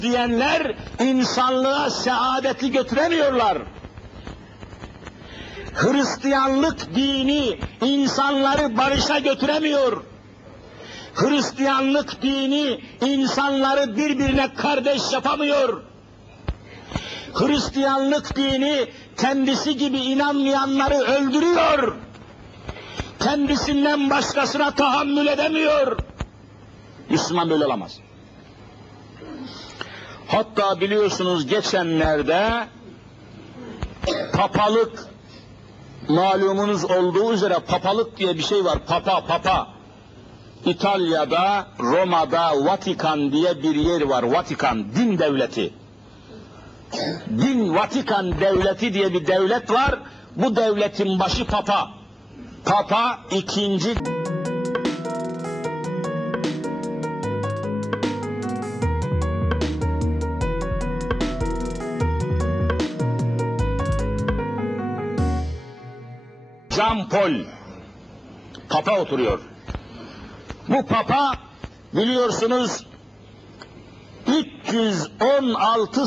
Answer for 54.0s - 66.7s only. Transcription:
<<
  \new Staff \with { instrumentName = "Grand piano" } { \time 4/4 \key ees \phrygian \tempo 4 = 151 b'8 des''8 b'8. b'16 r8 bes'4 aes'8 | bes'8 ces''8 des''8. ces''16 r8 bes'4 bes'8 | ces''8 des''8 ces''8. ces''16 bes'8 aes'8 ges'8 aes'8 | bes'8 ces''8 des''8. ces''16 r8 bes'4 bes'8 |
b'8 des''8 b'8. b'16 r8 bes'4 aes'8 | bes'8 ces''8 des''8. ces''16 r8 bes'4 bes'8 | ces''8 des''8 ces''8. ces''16 bes'8 aes'8 ges'8 aes'8 | ges'8 r2. r8 | }
  \new Staff \with { instrumentName = "Ambient pad" } { \time 4/4 \key ees \phrygian << { ges'1~ | ges'1 | aes'1 | ges'1~ |
ges'1~ | ges'1 | aes'1 | r1 | } \\ { <e b>1 | <ees des'>1 | <ces bes'>1 | <ees des'>1 |
<e b>1 | <ees des'>1 | <ces bes'>1 | r1 | } >> }
  \new Staff \with { instrumentName = "Synth keys" } { \time 4/4 \key ees \phrygian e8 fis8 b4 e''8 e'8 b4 | ees8 ges8 bes4 ees'8 des'8 bes4 | aes,8 ees8 aes4 ces'8 bes8 aes4 | ees8 ges8 bes4 ees'8 des'8 bes4 |
e8 fis8 b4 e''8 e'8 b4 | ees8 ges8 bes4 ees'8 des'8 bes4 | aes,8 ees8 aes4 ces'8 bes8 aes4 | <ees ges bes des'>8 r2. r8 | }
  \new Staff \with { instrumentName = "808-style bass" } { \clef bass \time 4/4 \key ees \phrygian r1 | r1 | r1 | ees,8 ees16 ees,8 ges,16 ees,4 ees,8 ees,4 |
e,,8. e,,4 e,,8. e,,4 r8 | ees,8 ees16 ees,8 ges,16 ees,8 r8 bes,8 bes,4 | aes,,8 aes,16 aes,,8. ees16 aes,,16 r2 | ees,4 r2. | }
  \new DrumStaff \with { instrumentName = "Drums" } \drummode { \time 4/4 hh8 hh8 hh8 hh16 ss16 <hh sn>8 hh32 hh32 hh32 hh32 hh32 hh32 hh32 hh32 hho8 | hh8 hh8 hh8. ss16 <hh sn>8 hh8 hh8 hh8 | \tuplet 3/2 { hh16 r16 r16 hh16 hh16 hh16 } hh8 hh16 ss16 <hh sn>8 hh8 \tuplet 3/2 { hh16 hh16 hh16 hho16 r16 r16 } | hh8 hh8 hh8. ss16 <hh sn>8 hh8 hh8 hh8 |
hh8 hh8 hh8 hh16 ss16 <hh sn>8 hh32 hh32 hh32 hh32 hh32 hh32 hh32 hh32 hho8 | hh8 hh8 hh8. ss16 <hh sn>8 hh8 hh8 hh8 | \tuplet 3/2 { hh16 r16 r16 hh16 hh16 hh16 } hh8 hh16 ss16 r4 r4 | cymc4 r4 r4 r4 | }
>>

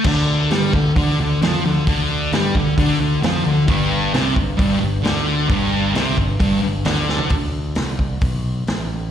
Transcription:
<<
  \new Staff \with { instrumentName = "Distorted electric guitar" } { \clef bass \time 4/4 \key g \major \tempo 4 = 132 d4 g8 d8 d8 d8 f8 d8 | d4 g8 d8 d8 d8 f8 d8 | g,4 c8 g,8 g,8 g,8 d4 | g,4 c8 g,8 g,8 g,8 d4 |
r1 | }
  \new Staff \with { instrumentName = "Fingered electric bass" } { \clef bass \time 4/4 \key g \major d,4 g,8 d,8 d,8 d,8 f,8 d,8 | d,4 g,8 d,8 d,8 d,8 f,8 d,8 | g,,4 c,8 g,,8 g,,8 g,,8 d,4 | g,,4 c,8 g,,8 g,,8 g,,8 d,4 |
d,4 c,4 b,,4 a,,4 | }
  \new DrumStaff \with { instrumentName = "Drums" } \drummode { \time 4/4 <cymc bd>4 <hho sn>8 bd8 <hho bd>4 <hho sn>4 | <hho bd>4 <hho sn>8 bd8 <hho bd>4 <hho sn>4 | <hho bd>4 <hho sn>8 bd8 <hho bd>4 <hho sn>4 | <hho bd>4 <hho sn>8 bd8 <hho bd>4 <hho sn>8 sn16 tomfh16 |
<hho bd>4 <hho sn>8 bd8 <hho bd>4 <hho sn>4 | }
>>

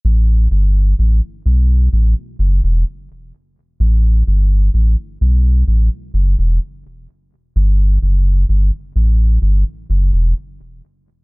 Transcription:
\new Staff \with { instrumentName = "Sub bass" } { \clef bass \time 4/4 \key a \dorian \tempo 4 = 64 a,,8 g,,8 a,,16 r16 b,,8 a,,16 r16 fis,,16 e,,16 r4 | a,,8 g,,8 a,,16 r16 b,,8 a,,16 r16 fis,,16 e,,16 r4 | g,,8 fis,,8 g,,16 r16 a,,8 g,,16 r16 fis,,16 e,,16 r4 | }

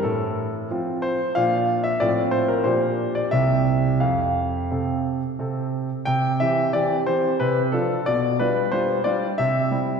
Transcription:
\new Staff \with { instrumentName = "Grand piano" } { \time 3/4 \key f \major \tempo 4 = 91 << { a'4 r8 c''8 f''8. e''16 | d''8 c''16 bes'16 c''8. d''16 e''4 | f''2~ f''8 r8 | \key c \major g''8 e''8 d''8 c''8 b'8 a'8 |
d''8 b'8 c''8 d''8 e''4 | } \\ { a,4 <f c' f'>4 <bes, f d' f'>4 | <a, f c' f'>4 <bes, f d' g'>4 <c, c c' g'>4 | f,4 <c c' a'>4 <c c' a'>4 | c8 <e c' g'>8 <e c' g'>8 <e c' g'>8 c8 <f d' f'>8 |
b,8 <g d' f'>8 <g d' f'>8 <g d' f'>8 c8 <g c' e'>8 | } >> }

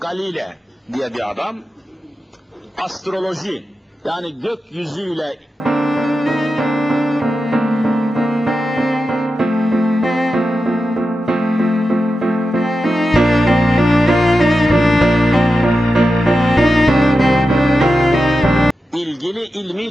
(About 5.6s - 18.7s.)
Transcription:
<<
  \new Staff \with { instrumentName = "Tonewheel organ" } { \time 6/8 \key bes \major \tempo 4. = 64 r2. | r2. | r2. | r2. |
<f' bes' d'' bes''>2.~ | <f' bes' d'' bes''>2. | <ees g' c'' g''>2. | }
  \new Staff \with { instrumentName = "Cello" } { \time 6/8 \key bes \major d'4 ees'8 d'4 bes8 | a4 bes8 c'4 r8 | a4 c'8 bes4 r8 | a4. a8 c'8 ees'8 |
d'8 c'8 d'8 f'8 ees'8 d'8~ | d'8 c'8 bes8 bes8 c'8 ees'8 | d'8 c'8 d'8 f'8 ees'8 d'8 | }
  \new Staff \with { instrumentName = "Upright piano" } { \time 6/8 \key bes \major <d bes c'>8 <d bes c'>8 <d bes c'>8 <d bes c'>8 <d bes c'>8 <d bes c'>8 | <d bes c'>8 <d bes c'>8 <d bes c'>8 <d bes c'>8 <d bes c'>8 <d bes c'>8 | <f a c'>8 <f a c'>8 <f a c'>8 <f a c'>8 <f a c'>8 <f a c'>8 | <f a c'>8 <f a c'>8 <f a c'>8 <f a c'>8 <f a c'>8 <f a c'>8 |
<f bes d'>8 <f bes d'>8 <f bes d'>8 <f bes d'>8 <f bes d'>8 <f bes d'>8 | <f bes d'>8 <f bes d'>8 <f bes d'>8 <f bes d'>8 <f bes d'>8 <f bes d'>8 | <ees g c'>8 <ees g c'>8 <ees g c'>8 <ees g c'>8 <ees g c'>8 <ees g c'>8 | }
  \new Staff \with { instrumentName = "Fretless electric bass" } { \clef bass \time 6/8 \key bes \major r2. | r2. | r2. | r2. |
bes,,2~ bes,,8 a,,8 | bes,,2~ bes,,8 bes,,8 | c,2~ c,8 bes,,8 | }
>>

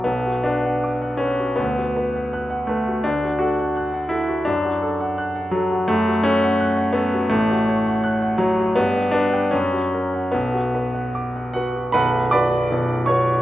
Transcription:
\new Staff \with { instrumentName = "Grand piano" } { \time 2/4 \key b \minor \tempo 4 = 81 << { b8 d'4 cis'8 | b4 r8 a8 | d'8 fis'4 e'8 | d'4 r8 fis8 |
a8 cis'4 b8 | a4 r8 fis8 | b8 d'8 cis'4 | b4 r8 <fis' fis''>8 |
<b' fis'' b''>8 <d'' b'' d'''>4 <cis'' cis'''>8 | } \\ { b,,16 fis'16 b'16 fis''16 d'''16 fis''16 b'16 fis'16 | d,16 fis'16 b'16 fis''16 fis'''16 fis''16 b'16 fis'16 | d,16 fis'16 a'16 fis''16 fis'''16 fis''16 a'16 fis'16 | fis,16 fis'16 a'16 fis''16 fis'''16 fis''16 a'16 fis'16 |
fis,16 fis'16 a'16 fis''16 fis'''16 fis''16 a'16 fis'16 | a,,16 fis'16 cis''16 fis''16 fis'''16 fis''16 cis''16 fis'16 | g,16 g'16 b'16 g''16 fis,16 fis'16 ais'16 fis''16 | b,,16 fis'16 b'16 fis''16 d'''16 fis''16 b'16 fis'16 |
<b,,, b,,>8 <b fis' b'>8 <b,,, b,,>8 <b fis' b'>8 | } >> }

